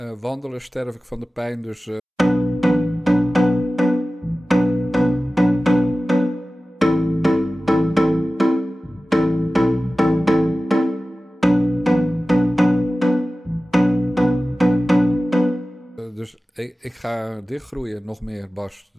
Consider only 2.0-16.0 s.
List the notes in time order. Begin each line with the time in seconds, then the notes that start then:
2.20 B1 F#3 B3 D4 B4
2.63 A1 F#3 B3 D4 B4
3.06 B1 F#3 B3 D4 B4
3.35 B1 F#3 B3 D4 B4
3.78 F#3 B3 D4 B4
4.22 A1
4.50 B1 F#3 B3 D4 B4
4.94 C2 F#3 B3 D4 B4
5.37 B1 F#3 B3 D4 B4
5.66 B1 F#3 B3 D4 B4
6.09 F#3 B3 D4 B4
6.81 A1 G3 C4 E4 A4
7.24 G1 G3 C4 E4 A4
7.68 A1 G3 C4 E4 A4
7.97 A1 G3 C4 E4 A4
8.40 G3 C4 E4 A4
8.83 G1
9.12 A1 G3 C4 E4 A4
9.55 B1 G3 C4 E4 A4
9.98 A1 G3 C4 E4 A4
10.27 A1 G3 C4 E4 A4
10.71 G3 C4 E4 A4
11.43 B1 F#3 B3 D4 B4
11.86 A1 F#3 B3 D4 B4
12.29 B1 F#3 B3 D4 B4
12.58 B1 F#3 B3 D4 B4
13.01 F#3 B3 D4 B4
13.45 A1
13.74 B1 F#3 B3 D4 B4
14.17 C2 F#3 B3 D4 B4
14.60 B1 F#3 B3 D4 B4
14.89 B1 F#3 B3 D4 B4
15.32 F#3 B3 D4 B4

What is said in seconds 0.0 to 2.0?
Wandelen sterf ik van de pijn. Dus,